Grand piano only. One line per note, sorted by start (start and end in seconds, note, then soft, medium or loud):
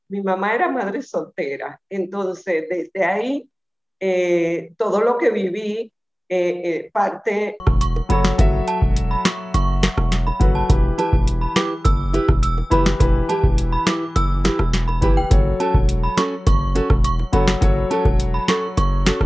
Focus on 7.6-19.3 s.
7.60 8.09 F#3 medium
7.60 8.10 F#4 medium
7.60 8.11 A4 medium
7.60 8.12 C#5 medium
8.09 8.35 F#3 medium
8.09 8.35 F#4 medium
8.09 8.36 A4 medium
8.09 8.36 C#5 medium
8.38 9.41 F#3 medium
8.38 9.41 F#4 medium
8.38 9.42 A4 medium
8.38 9.42 E5 loud
10.40 10.66 F#3 medium
10.40 10.66 F#4 medium
10.40 10.67 A4 medium
10.40 10.67 B4 medium
10.69 11.72 E3 medium
10.69 11.72 E4 medium
10.69 11.72 G4 medium
10.69 11.73 B4 medium
12.70 12.97 E3 medium
12.70 12.97 E4 medium
12.70 12.97 G4 medium
12.70 12.98 B4 medium
12.99 14.02 E3 medium
12.99 14.03 E4 medium
12.99 14.03 G4 medium
12.99 14.04 B4 loud
15.01 15.27 E3 medium
15.01 15.28 E4 medium
15.01 15.28 G4 medium
15.01 15.29 B4 medium
15.30 16.33 F#3 medium
15.30 16.33 F#4 medium
15.30 16.34 A4 medium
15.30 16.34 C#5 medium
17.32 17.58 F#3 medium
17.32 17.59 F#4 medium
17.32 17.59 A4 medium
17.32 17.60 C#5 medium
17.61 18.64 F#3 medium
17.61 18.64 F#4 medium
17.61 18.65 A4 medium
17.61 18.65 C#5 loud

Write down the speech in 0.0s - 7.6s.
Mi mamá era madre soltera, entonces desde ahí eh, todo lo que viví parte